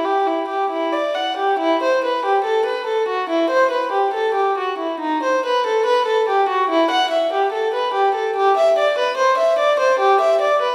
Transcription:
0.04 0.26 G4 medium
0.27 0.48 E4 medium
0.48 0.70 G4 soft
0.70 0.92 E4 medium
0.92 1.15 D5 medium
1.15 1.38 F#5 soft
1.37 1.59 G4 soft
1.59 1.81 E4 medium
1.82 2.03 C5 medium
2.04 2.24 B4 medium
2.25 2.45 G4 medium
2.44 2.65 A4 medium
2.65 2.86 B4 medium
2.87 3.07 A4 medium
3.08 3.28 F#4 medium
3.29 3.50 E4 medium
3.50 3.70 C5 medium
3.71 3.91 B4 medium
3.92 4.13 G4 medium
4.13 4.34 A4 medium
4.34 4.56 G4 medium
4.58 4.78 F#4 soft
4.78 5.00 E4 soft
5.00 5.22 D#4 medium
5.23 5.44 C5 medium
5.46 5.66 B4 medium
5.66 5.86 A4 medium
5.86 6.06 B4 medium
6.06 6.27 A4 medium
6.29 6.48 G4 medium
6.49 6.69 F#4 medium
6.70 6.89 E4 medium
6.91 7.10 F#5 medium
7.11 7.31 E5 medium
7.33 7.52 G4 medium
7.52 7.72 A4 medium
7.74 7.93 B4 medium
7.94 8.13 G4 medium
8.15 8.34 A4 medium
8.36 8.55 G4 medium
8.57 8.76 E5 medium
8.78 8.97 D5 medium
8.98 9.17 B4 medium
9.17 9.37 C5 medium
9.38 9.57 E5 medium
9.59 9.78 D5 medium
9.80 9.99 C5 medium
9.99 10.19 G4 medium
10.21 10.40 E5 medium
10.41 10.61 D5 medium
10.62 10.74 B4 medium

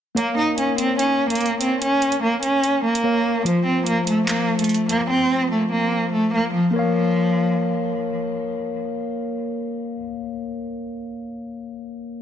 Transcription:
0.15 3.00 A#3 medium
0.15 0.34 A#3 medium
0.15 3.00 A#4 medium
0.15 3.01 C#5 medium
0.15 closed hi-hat medium
0.19 3.02 F5 medium
0.38 0.55 D#4 medium
0.58 0.76 C#4 medium
0.58 closed hi-hat medium
0.78 0.96 C4 medium
0.78 closed hi-hat medium
0.99 1.28 C#4 medium
0.99 closed hi-hat medium
1.30 1.59 A#3 medium
1.30 closed hi-hat medium
1.35 closed hi-hat medium
1.41 closed hi-hat medium
1.46 closed hi-hat soft
1.61 1.78 C4 medium
1.61 closed hi-hat medium
1.82 2.20 C#4 loud
1.82 closed hi-hat medium
2.02 closed hi-hat medium
2.12 closed hi-hat medium
2.23 2.40 A#3 medium
2.43 2.82 C#4 medium
2.43 closed hi-hat medium
2.64 closed hi-hat medium
2.85 3.43 A#3 medium
2.95 closed hi-hat medium
3.03 3.45 A#3 medium
3.03 3.46 A#4 soft
3.03 3.46 C#5 soft
3.03 3.46 F5 medium
3.44 6.70 F3 medium
3.44 3.63 F3 medium
3.44 6.71 F4 medium
3.44 closed hi-hat medium
3.48 6.72 C5 medium
3.66 3.84 C4 medium
3.87 4.04 A#3 medium
3.87 closed hi-hat medium
4.07 4.25 A3 medium
4.07 closed hi-hat medium
4.28 4.57 A#3 medium
4.28 clap loud
4.28 closed hi-hat medium
4.59 4.88 A3 medium
4.59 closed hi-hat medium
4.64 closed hi-hat medium
4.69 closed hi-hat medium
4.74 closed hi-hat soft
4.89 5.07 A#3 medium
4.89 closed hi-hat medium
5.10 5.49 C4 loud
5.51 5.69 A3 medium
5.72 6.11 A#3 medium
6.13 6.30 A3 medium
6.34 6.51 A#3 medium
6.54 6.71 F3 medium
6.71 9.94 A#3 medium
6.71 9.96 A#4 medium
6.75 7.94 F3 medium
6.75 9.99 C#5 medium
6.79 10.02 F5 medium

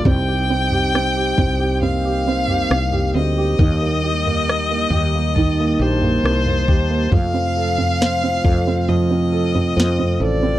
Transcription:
0.00 3.55 G3 soft
0.05 1.34 C2 medium
0.05 1.81 C4 soft
0.05 0.49 C4 medium
0.05 7.08 D#4 medium
0.05 5.31 G4 medium
0.05 1.82 G5 loud
0.05 kick medium
0.05 floor tom medium
0.28 0.71 G4 soft
0.50 0.94 C4 soft
0.71 1.15 G4 soft
0.71 floor tom medium
0.95 1.37 C4 medium
0.95 cross-stick medium
1.16 1.58 G4 soft
1.37 2.66 C2 medium
1.37 1.81 C4 medium
1.37 kick medium
1.37 floor tom soft
1.60 2.04 G4 soft
1.82 7.08 A#3 medium
1.82 2.26 C4 medium
1.82 3.11 F5 loud
1.82 floor tom soft
2.05 2.48 G4 soft
2.27 2.69 C4 soft
2.48 2.91 G4 soft
2.48 floor tom medium
2.70 3.12 C2 medium
2.70 3.14 C4 soft
2.70 cross-stick loud
2.92 3.36 G4 soft
2.92 floor tom medium
3.14 3.56 D2 medium
3.14 3.58 C4 medium
3.14 5.83 D#5 loud
3.38 3.59 G4 soft
3.59 4.87 D#2 medium
3.59 5.36 D#3 medium
3.59 7.08 G3 soft
3.59 kick medium
3.59 floor tom loud
3.82 4.25 A#3 soft
4.03 4.91 G4 soft
4.26 4.69 A#3 soft
4.26 floor tom medium
4.49 6.20 A#4 soft
4.49 cross-stick loud
4.71 5.13 A#3 soft
4.90 5.75 D#2 medium
4.90 5.79 G4 soft
4.90 floor tom medium
5.15 5.58 A#3 soft
5.35 7.09 D#3 medium
5.35 7.10 A5 medium
5.35 kick medium
5.35 floor tom medium
5.60 6.02 A#3 soft
5.79 6.20 A#1 medium
5.79 6.66 G4 soft
5.79 7.15 C5 medium
6.01 6.45 A#3 soft
6.01 floor tom medium
6.23 6.65 C2 medium
6.23 7.10 A#4 soft
6.23 cross-stick medium
6.46 6.89 A#3 soft
6.46 floor tom medium
6.68 7.09 D#2 medium
6.68 7.11 G4 soft
6.68 kick medium
6.90 7.11 A#3 soft
7.12 8.40 F2 medium
7.12 10.59 C3 medium
7.12 8.87 F3 medium
7.12 10.59 F3 soft
7.12 10.59 A3 soft
7.12 10.59 F4 medium
7.12 8.90 F5 loud
7.12 kick medium
7.12 floor tom loud
7.34 7.77 C4 soft
7.57 8.44 A4 soft
7.78 8.22 C4 soft
7.78 floor tom medium
8.01 9.73 C5 soft
8.01 snare medium
8.24 8.66 C4 soft
8.44 9.73 F2 medium
8.44 9.31 A4 soft
8.44 kick medium
8.44 floor tom medium
8.67 9.09 C4 soft
8.88 10.59 F3 medium
8.88 10.24 D#5 medium
8.88 floor tom medium
9.11 9.53 C4 soft
9.32 10.19 A4 soft
9.55 9.98 C4 soft
9.55 floor tom medium
9.77 10.18 F2 medium
9.77 10.59 C5 soft
9.77 snare loud
9.99 10.41 C4 soft
9.99 floor tom medium
10.20 10.59 A1 medium
10.20 10.59 A4 medium
10.20 10.59 D5 medium
10.43 10.59 C4 soft

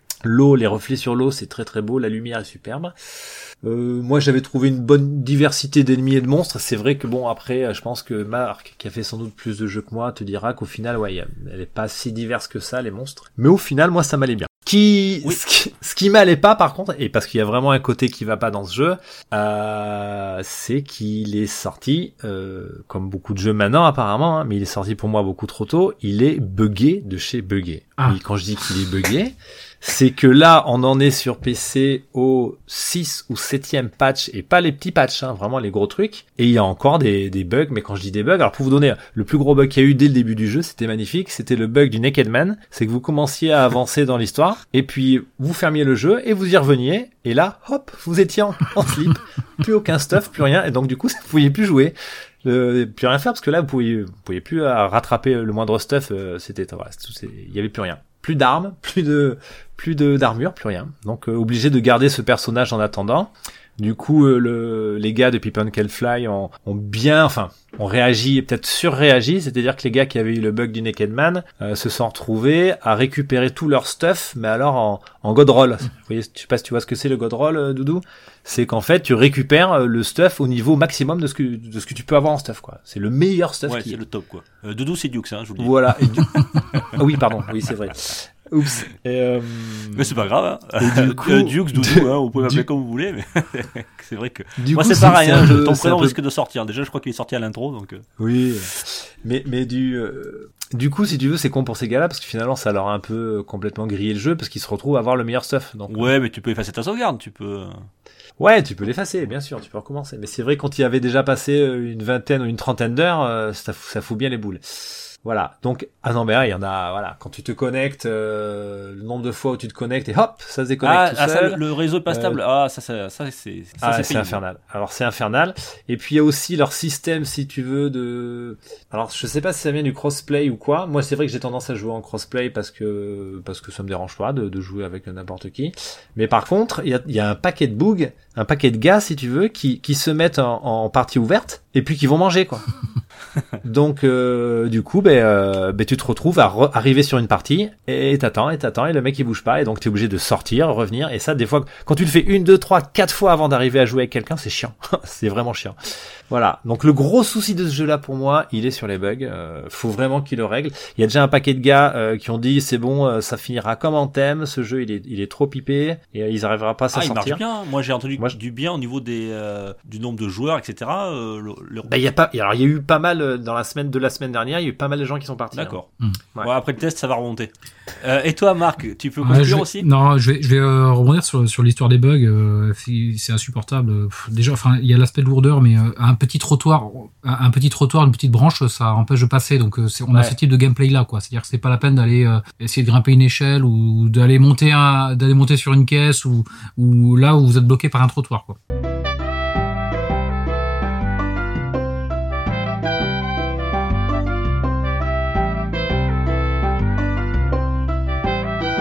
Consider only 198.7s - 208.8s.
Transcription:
198.70 199.50 C2 medium
198.83 198.98 E3 medium
198.83 198.99 E4 medium
198.83 198.99 E5 medium
199.03 199.11 G4 medium
199.03 199.12 D5 loud
199.19 199.49 E4 medium
199.19 199.70 G4 medium
199.19 199.49 E5 medium
199.19 199.71 E5 loud
199.19 199.49 E6 medium
199.55 200.07 A1 loud
199.55 199.85 G3 medium
199.55 199.85 G4 medium
199.55 199.85 G5 medium
199.74 199.91 G4 medium
199.74 199.91 E5 loud
199.92 200.07 E3 medium
199.92 200.07 E4 medium
199.92 200.29 E4 medium
199.92 200.29 C5 loud
199.92 200.07 E5 medium
200.09 200.95 C2 medium
200.09 200.40 G3 medium
200.09 200.40 G4 medium
200.09 200.40 G5 medium
200.28 200.47 C4 medium
200.28 200.46 A4 medium
200.46 200.76 E3 medium
200.46 200.98 C4 medium
200.46 200.76 E4 medium
200.46 200.98 A4 loud
200.46 200.77 E5 medium
200.82 201.12 G3 medium
200.82 201.12 G4 medium
200.82 201.12 G5 medium
201.00 201.52 G1 medium
201.00 201.70 D4 medium
201.00 201.69 B4 medium
201.19 201.34 D4 medium
201.19 201.34 D5 medium
201.19 201.34 D6 medium
201.36 201.66 F4 medium
201.36 201.67 F5 medium
201.36 201.67 F6 medium
201.55 202.40 C2 loud
201.74 202.04 C4 medium
201.74 202.03 C5 medium
201.74 202.04 C6 medium
202.10 202.40 E4 medium
202.10 202.40 E5 medium
202.10 202.40 E6 medium
202.30 202.46 G4 medium
202.30 202.47 D5 medium
202.46 202.97 A1 loud
202.46 202.76 G3 medium
202.46 202.64 E4 medium
202.46 202.76 G4 medium
202.46 202.65 C5 loud
202.46 202.76 G5 medium
202.65 202.73 G4 medium
202.65 202.74 E5 loud
202.82 202.97 E3 loud
202.82 202.98 E4 medium
202.82 203.17 B4 medium
202.82 202.98 E5 medium
202.82 203.18 G5 loud
203.00 203.85 C2 medium
203.00 203.31 G3 medium
203.00 203.31 G4 medium
203.00 203.31 G5 medium
203.19 203.53 C5 medium
203.19 203.53 G5 loud
203.37 203.67 E3 medium
203.37 203.67 E4 medium
203.37 203.67 E5 medium
203.57 203.91 F4 medium
203.57 203.92 D5 loud
203.73 204.02 G3 medium
203.73 204.03 G4 medium
203.73 204.03 G5 medium
203.90 204.41 G1 loud
203.90 204.09 F4 medium
203.90 204.09 D5 medium
204.08 204.23 D4 medium
204.08 204.19 G4 medium
204.08 204.24 D5 medium
204.08 204.19 E5 medium
204.08 204.24 D6 medium
204.26 204.56 F4 medium
204.26 204.62 F4 medium
204.26 204.62 D5 loud
204.26 204.56 F5 medium
204.26 204.57 F6 medium
204.45 205.30 C2 loud
204.63 204.93 C4 medium
204.63 204.93 C5 medium
204.63 204.93 C6 medium
204.84 204.99 G4 medium
204.84 205.00 D5 loud
205.00 205.29 E4 medium
205.00 205.55 G4 medium
205.00 205.30 E5 medium
205.00 205.54 E5 loud
205.00 205.30 E6 medium
205.35 205.86 A1 medium
205.35 205.65 G3 medium
205.35 205.65 G4 medium
205.35 205.66 G5 medium
205.55 205.63 G4 medium
205.55 205.63 E5 medium
205.73 205.87 E3 medium
205.73 206.06 E4 medium
205.73 205.88 E4 medium
205.73 206.06 C5 loud
205.73 205.88 E5 medium
205.90 206.74 C2 loud
205.90 206.20 G3 medium
205.90 206.20 G4 medium
205.90 206.20 G5 medium
206.09 206.26 C4 medium
206.09 206.26 A4 medium
206.26 206.56 E3 medium
206.26 206.77 C4 medium
206.26 206.56 E4 medium
206.26 206.77 A4 loud
206.26 206.56 E5 medium
206.62 206.92 G3 medium
206.62 206.92 G4 medium
206.62 206.92 G5 medium
206.79 207.30 G1 loud
206.79 207.49 D4 medium
206.79 207.49 B4 medium
206.98 207.13 D4 medium
206.98 207.13 D5 medium
206.98 207.13 D6 medium
207.16 207.46 F4 medium
207.16 207.46 F5 medium
207.16 207.46 F6 medium
207.34 208.19 C2 loud
207.52 207.82 C4 medium
207.52 207.82 C5 medium
207.52 207.82 C6 medium
207.88 208.18 E4 medium
207.88 208.18 E5 medium
207.88 208.18 E6 medium
208.07 208.24 G4 medium
208.07 208.24 D5 medium
208.24 208.75 A1 loud
208.24 208.54 G3 medium
208.24 208.42 E4 medium
208.24 208.54 G4 medium
208.24 208.42 C5 loud
208.24 208.54 G5 medium
208.43 208.61 G4 medium
208.43 208.61 E5 loud
208.60 208.75 E3 medium
208.60 208.75 E4 loud
208.60 208.80 B4 medium
208.60 208.75 E5 medium
208.60 208.80 G5 loud

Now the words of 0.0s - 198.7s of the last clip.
L'eau, les reflets sur l'eau, c'est très très beau, la lumière est superbe. Euh, moi, j'avais trouvé une bonne diversité d'ennemis et de monstres. C'est vrai que bon, après, euh, je pense que Marc, qui a fait sans doute plus de jeux que moi, te dira qu'au final, ouais, elle est pas si diverse que ça, les monstres. Mais au final, moi, ça m'allait bien. Qui, Oui. ce qui, ce qui m'allait pas, par contre, et parce qu'il y a vraiment un côté qui va pas dans ce jeu, euh, c'est qu'il est sorti, euh, comme beaucoup de jeux maintenant apparemment, hein, mais il est sorti pour moi beaucoup trop tôt. Il est buggé de chez buggé. Ah. Et quand je dis qu'il est buggé, c'est que là, on en est sur PC au 6 ou 7e patch, et pas les petits patchs, hein, vraiment les gros trucs. Et il y a encore des, des bugs, mais quand je dis des bugs, alors pour vous donner le plus gros bug qu'il y a eu dès le début du jeu, c'était magnifique, c'était le bug du Naked Man, c'est que vous commenciez à avancer dans l'histoire, et puis vous fermiez le jeu, et vous y reveniez, et là, hop, vous étiez en, en slip, plus aucun stuff, plus rien, et donc du coup, vous pouviez plus jouer. Le, plus rien faire parce que là vous pouviez, vous pouviez plus euh, rattraper le moindre stuff euh, c'était voilà, il y avait plus rien plus d'armes plus de plus d'armure plus rien. Donc euh, obligé de garder ce personnage en attendant du coup euh, le, les gars de People Can Fly ont, ont bien enfin ont réagi peut-être surréagi c'est-à-dire que les gars qui avaient eu le bug du Naked Man euh, se sont retrouvés à récupérer tout leur stuff mais alors en, en god roll vous voyez je sais pas si tu vois ce que c'est le god roll euh, Doudou c'est qu'en fait tu récupères euh, le stuff au niveau maximum de ce que de ce que tu peux avoir en stuff quoi c'est le meilleur stuff Ouais, qui c'est le top quoi. Euh, Doudou, c'est Dukes, hein, je vous le dis. voilà. Et du- Ah oui, pardon. Oui, c'est vrai. Oups. Et, euh, Mais c'est pas grave. Hein. Et du coup- Euh, Dukes, Doudou, hein, vous pouvez m'appeler du- comme vous voulez, mais c'est vrai que. du Moi, coup, c'est pareil, hein, peu- ton prénom peu- risque de sortir. Déjà, je crois qu'il est sorti à l'intro, donc. euh, Oui. Mais, mais du, euh, du coup, si tu veux, c'est con pour ces gars-là parce que finalement, ça leur a un peu euh, complètement grillé le jeu parce qu'ils se retrouvent à avoir le meilleur stuff. Donc, Ouais, mais tu peux effacer ta sauvegarde, tu peux. ouais, tu peux l'effacer, bien sûr, tu peux recommencer. Mais c'est vrai, quand il y avait déjà passé euh, une vingtaine ou une trentaine d'heures, euh, ça fout bien les boules. Voilà. Donc, ah non, mais là, il y en a, voilà. Quand tu te connectes, euh, le nombre de fois où tu te connectes et hop, ça se déconnecte Ah, tout ah, ça, seul. le, le réseau est pas stable. Ah, ça, ça, ça, c'est. ça, Ah, c'est infernal. Alors c'est infernal. Et puis il y a aussi leur système, si tu veux, de. Alors je sais pas si ça vient du crossplay ou quoi. Moi c'est vrai que j'ai tendance à jouer en crossplay parce que parce que ça me dérange pas de, de jouer avec n'importe qui. Mais par contre, il y a, il y a un paquet de bugs, un paquet de gars, si tu veux, qui qui se mettent en, en partie ouverte et puis qui vont manger quoi. Donc euh, du coup, ben, euh, ben, tu te retrouves à re- arriver sur une partie et t'attends et t'attends et le mec il bouge pas et donc t'es obligé de sortir, revenir et ça des fois quand tu le fais une, deux, trois, quatre fois avant d'arriver à jouer avec quelqu'un, c'est chiant, c'est vraiment chiant. Voilà. Donc le gros souci de ce jeu-là pour moi, il est sur les bugs. Euh, faut vraiment qu'il le règle. Il y a déjà un paquet de gars qui ont dit c'est bon, ça finira comme en thème. Ce jeu il est il est trop pipé et ils arriveront pas à s'en Ah, il marche sortir. bien. Moi, j'ai entendu Moi, je- du bien au niveau des du nombre de joueurs, etc. Le- il y a pas. Alors il y a eu pas mal euh, dans la semaine de la semaine dernière. Il y a eu pas mal de gens qui sont partis. hein. D'accord. Hmm. Ouais. Bon, après le test, ça va remonter. Euh, et toi, Marc, tu peux Ouais, conclure je vais- aussi? Non, je vais, je vais euh, rebondir sur, sur l'histoire des bugs. euh, c'est insupportable. Pff, Déjà, enfin, il y a l'aspect de lourdeur, mais euh, un petit trottoir, un, un petit trottoir, une petite branche, ça empêche de passer. Donc, euh, on a Ouais. ce type de gameplay là, quoi. C'est-à-dire que c'est pas la peine d'aller euh, essayer de grimper une échelle ou d'aller monter un, d'aller monter sur une caisse ou, ou là où vous êtes bloqué par un trottoir, quoi.